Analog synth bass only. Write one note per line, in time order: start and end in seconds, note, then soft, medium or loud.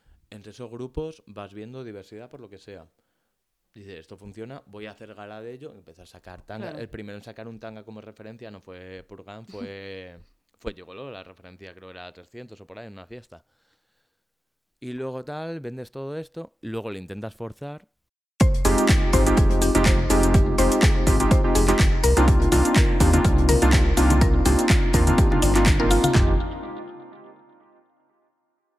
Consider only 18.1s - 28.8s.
18.65 18.74 F1 loud
19.13 19.31 G#1 loud
19.37 19.69 F1 medium
19.75 20.05 F1 loud
20.10 20.54 F1 medium
20.58 20.68 F1 loud
21.07 21.25 G#1 loud
21.55 21.73 F1 loud
21.79 21.89 F1 loud
22.04 22.13 C2 loud
22.17 22.47 C2 medium
22.52 22.62 C2 loud
23.00 23.18 D#2 loud
23.25 23.56 C2 medium
23.62 23.92 C2 loud
23.97 24.41 C2 medium
24.45 24.55 C2 loud
24.94 25.12 D#2 loud
25.42 25.98 G1 medium
26.15 26.37 F1 loud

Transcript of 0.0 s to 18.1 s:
Entre esos grupos vas viendo diversidad por lo que sea. Dice, esto funciona, voy a hacer gala de ello. Empezó a sacar tanga. Claro. El primero en sacar un tanga como referencia no fue Purgan, fue, fue Yogolo, la referencia creo era 300 o por ahí en una fiesta. Y luego tal, vendes todo esto, luego le intentas forzar,